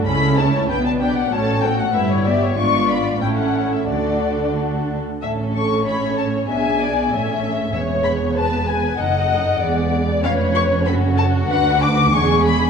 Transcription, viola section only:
\new Staff \with { instrumentName = "Viola section" } { \time 2/4 \key d \major \tempo 4 = 95 << { e'8 cis'8 d'8 b8 | cis'8 a8 e'8 g'8 | d'4 cis'4 | d'4. r8 |
\key a \major a'2 | gis'4 a'4 | gis'2 | a'4 gis'4 |
b'4 a'4 | b'4 gis'4 | } \\ { cis'8 a8 b8 d'8 | fis8 a8 g8 b8 | b4 a4 | a4. r8 |
cis'2 | d'4 cis'4 | b2 | dis'4 b4 |
cis'2 | d'2 | } >> }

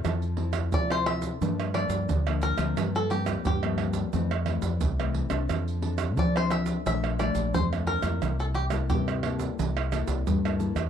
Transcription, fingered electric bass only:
\new Staff \with { instrumentName = "Fingered electric bass" } { \clef bass \time 4/4 \key f \major \tempo 4 = 88 f,4 f4 g,8. g,16 d,8. d,16 | g,4 g,4 f,8. f,16 c,8. c,16 | f,4 f4 bes,,8. bes,,16 f,8. f,16 | c,4 c4 c,8. c,16 g,8. e,16 | }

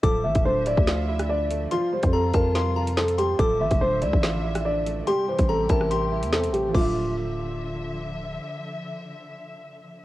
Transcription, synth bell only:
\new Staff \with { instrumentName = "Synth bell" } { \time 4/4 \key d \minor \tempo 4 = 143 d'''1 | c'''4 bes''8 a''8 c'''8 bes''4 c'''8 | d'''1 | c'''4 bes''8 a''8 c'''2 |
d'''2. r4 | r1 | }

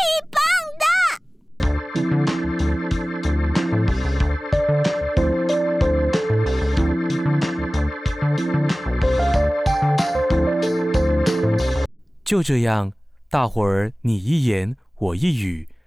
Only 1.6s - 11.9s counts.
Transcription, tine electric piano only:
\new Staff \with { instrumentName = "Tine electric piano" } { \time 4/4 \key d \minor \tempo 4 = 93 << { r1 | r8 d''4 c''8 d''8 c''8 a'4 | r2. r8 c''16 f''16 | d''8 g''8 f''16 c''8 d''16 a'8 c''8 a'16 c''8. | } \\ { r8 <f c' e'>2~ <f c' e'>8 <f c' e'>8 r8 | r4. <f c' e'>4. r4 | <f c' e'>4. r4 <f c' e'>8 r4 | r4. <f c' e'>4. <f c' e'>8 r8 | } >> }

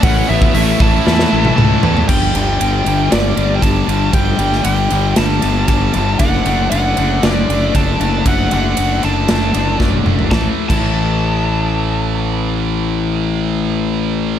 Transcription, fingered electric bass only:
\new Staff \with { instrumentName = "Fingered electric bass" } { \clef bass \time 4/4 \key g \lydian \tempo 4 = 116 a,,8 a,,8 a,,8 a,,8 e,8 a,,8 cis,8 e,8 | g,,8 g,,8 g,,8 g,,8 g,,8 g,,8 g,,8 g,,8 | g,,8 g,,8 g,,8 g,,8 g,,8 g,,8 g,,8 g,,8 | fis,,8 fis,,8 fis,,8 fis,,8 fis,,8 fis,,8 fis,,8 fis,,8 |
fis,,8 fis,,8 fis,,8 fis,,8 fis,,8 fis,,8 fis,,8 fis,,8 | a,,16 r8 a,,2.~ a,,16~ | a,,1 | }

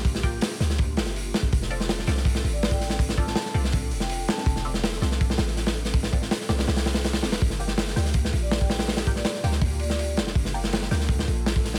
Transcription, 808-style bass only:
\new Staff \with { instrumentName = "808-style bass" } { \clef bass \time 4/4 \key g \minor \tempo 4 = 163 bes,,4 r8 d,4 g,,4 r8 | f,,4. c,4 a,,4.~ | a,,4 r8 c,4 f,,4 r8 | f,,4. c,4 a,,4.~ |
a,,4 r8 c,8 c,4. f,,8 | g,,4. d,4 bes,,4.~ | bes,,4 r8 d,8 d,4. f,,8 | g,,4. d,4 bes,,4. | }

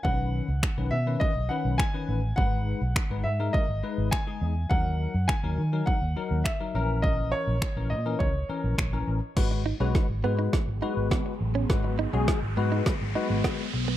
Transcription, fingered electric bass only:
\new Staff \with { instrumentName = "Fingered electric bass" } { \clef bass \time 4/4 \key gis \minor \tempo 4 = 103 b,,8. cis,16 r16 b,,16 b,8 r16 b,,16 r16 b,,16 r8 a,,8 | gis,,8. b,,16 r16 gis,,16 gis,8 r16 gis,,16 r16 gis,,16 r8 e,8 | dis,8. fis,16 r16 dis,16 dis8 r16 dis,16 r16 dis,16 r8 ais,,8~ | ais,,8. ais,,16 r16 ais,,16 ais,8 cis,8 r16 ais,,16 ais,,8 a,,16 r16 |
gis,,8. b,,16 r16 gis,,16 gis,8 r16 gis,,16 r16 gis,,16 r8 a,,8 | gis,,8. b,,16 r16 gis,,16 gis,8 r16 gis,,16 r16 gis,,16 r8 b,,8 | }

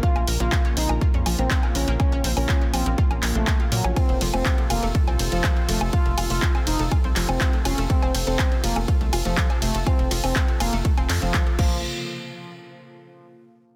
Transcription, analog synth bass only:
\new Staff \with { instrumentName = "Analog synth bass" } { \clef bass \time 4/4 \key f \phrygian \tempo 4 = 122 r16 bes,,16 bes,,16 bes,,16 r8 bes,,16 bes,,16 r16 f,16 bes,,16 bes,,16 r8 bes,,16 bes,,16 | r16 bes,,16 bes,,16 bes,,16 r8 bes,,16 bes,,16 r16 bes,,16 bes,,16 bes,,16 r8 bes,16 bes,,16 | r16 f,,16 f,,16 f,,16 r8 f,,16 f,,16 r16 c,16 f,,16 f,,16 r8 f,,16 f,,16 | r16 f,,16 f,,16 f,,16 r8 f,,16 f,,16 r16 c,16 f,,16 f,,16 r8 f,,16 f,,16 |
r16 f,,16 f,,16 f,,16 r8 f,,16 f,,16 r16 c,16 f,,16 f,,16 r8 f,,16 f,,16 | r16 f,,16 f,,16 f,,16 r8 f,,16 f,,16 r16 f,,16 f,16 f,,16 r8 bes,,8 | r1 | }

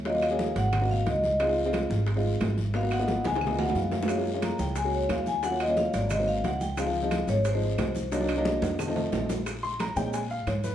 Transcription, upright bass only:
\new Staff \with { instrumentName = "Upright bass" } { \clef bass \time 4/4 \key des \major \tempo 4 = 179 ees,4. aes,,4. des,4~ | des,4. aes,,4. aes,,4~ | aes,,4. des,4. ges,4~ | ges,4. des,4. ees,4~ |
ees,4. aes,,4. des,4~ | des,4. aes,,4. c,4~ | c,4. f,4. bes,,4~ | bes,,4. bes,4. aes,4 | }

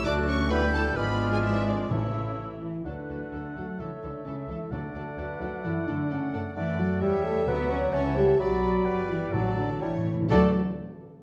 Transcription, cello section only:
\new Staff \with { instrumentName = "Cello section" } { \clef bass \time 2/4 \key d \major \tempo 4 = 130 d,2 | gis,2 | a,4. e8 | d4. fis8 |
e8 d8 cis8 e8 | d4. fis8 | e8 d8 cis8 r8 | e8 fis8 g8 a8 |
b8 cis'8 cis'8 g8 | fis4. e8 | fis8 d8 e4 | fis8 r4. | }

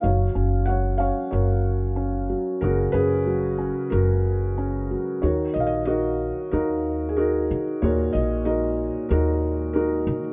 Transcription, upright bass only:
\new Staff \with { instrumentName = "Upright bass" } { \clef bass \time 4/4 \key ees \minor \tempo 4 = 93 ges,,8 ges,,4. ges,,2 | ges,,8 ges,,4. ges,,2 | ees,8 bes,,4. ees,4. ees16 r16 | ees,8 bes,,4. ees,4. ees16 r16 | }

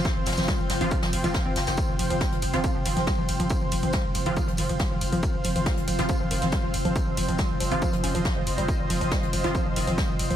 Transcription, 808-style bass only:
\new Staff \with { instrumentName = "808-style bass" } { \clef bass \time 4/4 \key c \phrygian \tempo 4 = 139 r16 f,,16 f,,16 f,,16 r16 f,,16 f,,16 f,,16 r16 f,,16 f,,16 f,,16 r16 f,,16 f,,16 f,,16 | r16 f,,16 f,,16 f,,16 r16 f,,16 f,,16 f,,16 r16 f,,16 f,,16 f,,16 r16 f,,16 f,,16 f,,16 | r16 f,,16 f,,16 f,,16 r16 f,,16 f,,16 f,,16 r16 f,,16 f,,16 f,,16 r16 f,,16 f,,16 f,,16 | r16 f,,16 f,,16 f,,16 r16 f,,16 f,,16 f,,16 r16 f,,16 f,,16 f,,16 r16 f,,16 f,,16 f,,16 |
r16 f,,16 f,,16 f,,16 r16 f,,16 f,,16 f,,16 r16 f,,16 f,,16 f,,16 r16 f,,16 f,,16 f,,16 | r16 f,,16 f,,16 f,,16 r16 f,,16 f,,16 f,,16 r16 f,,16 f,,16 f,,16 r16 f,,16 f,,16 f,,16 | }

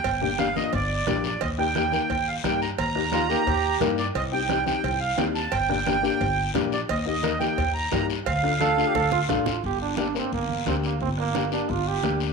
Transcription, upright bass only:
\new Staff \with { instrumentName = "Upright bass" } { \clef bass \time 4/4 \key g \minor \tempo 4 = 175 g,,2 g,,4 bes,,4 | ees,2 ees,4 g,4 | ees,2 ees,4 g,4 | c,2 c,4 ees,4 |
g,,2 g,,4 bes,,4 | ees,2 ees,4 g,4 | d,2 d,4 a,,4 | g,,2 g,,4 d,4 |
g,,2 g,,4 d,4 | }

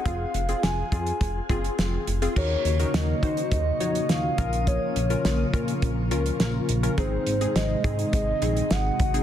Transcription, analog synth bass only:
\new Staff \with { instrumentName = "Analog synth bass" } { \clef bass \time 4/4 \key ees \dorian \tempo 4 = 104 f,,8 f,,8 f,,8 f,8 f,,8 ges,,8 f,,8 f,,8 | ees,8 ees,8 ees,8 ees8 ees,8 f,8 ees,8 bes,,8~ | bes,,8 bes,,8 bes,,8 bes,8 bes,,8 des,8 bes,,8 bes,,8 | aes,,8 aes,,8 aes,,8 aes,8 aes,,8 bes,,8 aes,,8 aes,,8 | }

